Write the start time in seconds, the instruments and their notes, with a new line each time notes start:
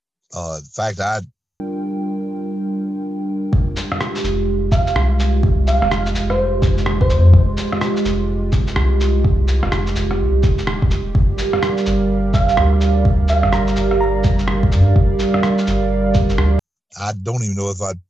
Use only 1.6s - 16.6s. Already playing: analog synth pad G3 D4 F4 A#4 G5
3.52 sub bass F1, analog synth pad G#3 F4 G4, kick
3.77 shaker
3.92 cross-stick
4.01 cross-stick, shaker
4.16 shaker
4.24 sub bass F1, shaker
4.72 fm electric piano F5, kick, shaker
4.87 shaker
4.95 sub bass C2, cross-stick
5.20 shaker
5.43 kick
5.67 fm electric piano F5, shaker
5.81 sub bass F1, cross-stick
5.91 cross-stick, shaker
6.06 shaker
6.15 sub bass F1, shaker
6.30 fm electric piano C5, cross-stick
6.62 kick, shaker
6.78 shaker
6.86 cross-stick
7.01 fm electric piano C5, kick
7.10 sub bass F2, shaker
7.34 sub bass F1, kick
7.57 shaker
7.72 cross-stick
7.81 cross-stick, shaker
7.97 shaker
8.05 sub bass F1, shaker
8.52 kick, shaker
8.67 shaker
8.76 sub bass C2, cross-stick
9.01 shaker
9.25 kick
9.48 shaker
9.63 sub bass F1, cross-stick
9.72 cross-stick, shaker
9.87 shaker
9.96 sub bass F1, shaker
10.11 cross-stick
10.20 sub bass C2
10.43 sub bass D#1, kick, shaker
10.58 shaker
10.67 cross-stick
10.82 kick
10.91 shaker
11.14 sub bass G1, analog synth pad G3 A#4 D5 F5, kick
11.38 shaker
11.53 cross-stick
11.63 cross-stick, shaker
11.77 shaker
11.86 sub bass G1, shaker
12.34 fm electric piano F5, kick, shaker
12.49 shaker
12.57 sub bass D2, cross-stick
12.81 shaker
13.05 kick
13.28 fm electric piano F5, shaker
13.43 sub bass G1, cross-stick
13.53 fm electric piano A#5, cross-stick, shaker
13.67 shaker
13.76 sub bass G1, shaker
13.91 cross-stick
14.01 fm electric piano A#5
14.24 kick, shaker
14.39 shaker
14.48 cross-stick
14.63 kick
14.72 sub bass G2, shaker
14.96 sub bass G1, kick
15.19 shaker
15.34 cross-stick
15.43 cross-stick, shaker
15.58 shaker
15.67 sub bass G1, shaker
16.14 kick, shaker
16.29 shaker
16.38 sub bass D2, cross-stick